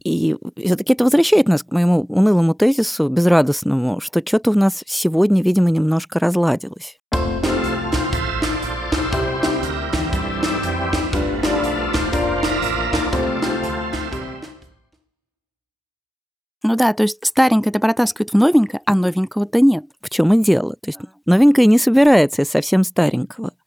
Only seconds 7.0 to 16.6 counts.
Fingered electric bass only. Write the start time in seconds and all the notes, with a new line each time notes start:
7.14 F1
7.63 C2
8.13 A1
8.63 A#1
8.92 A#1
9.13 C2
9.63 D2
9.94 E2
10.13 G2
10.63 F2
11.13 G1
11.62 B1
11.94 E1
12.13 F1
12.62 A1
12.93 A#1
13.13 C2
13.62 D2
14.13 C2
14.62 A1
14.93 A#1